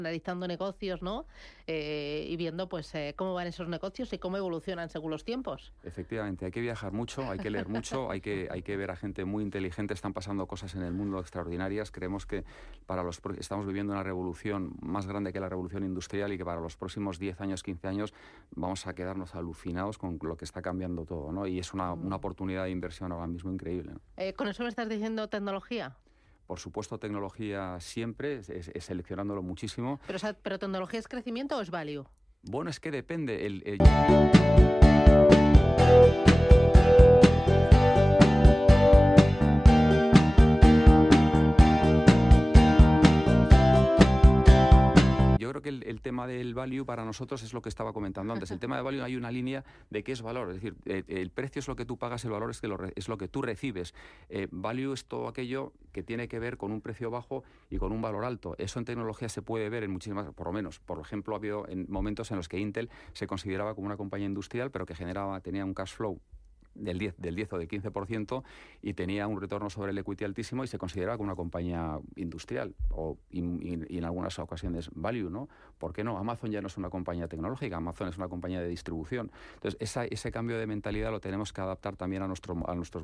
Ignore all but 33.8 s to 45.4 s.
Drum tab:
HH |xxxxxxxx|xxxxxxxx|xxxxxxxx|xxxxxxxx|
SD |--o---o-|--o---o-|--o---o-|--o---o-|
BD |o--ooo-o|---ooo--|o--ooo--|o--ooo--|

HH |xxxxxxxx|xxxxxxxx|
SD |--o---o-|--o---o-|
BD |o--ooo--|o--ooo--|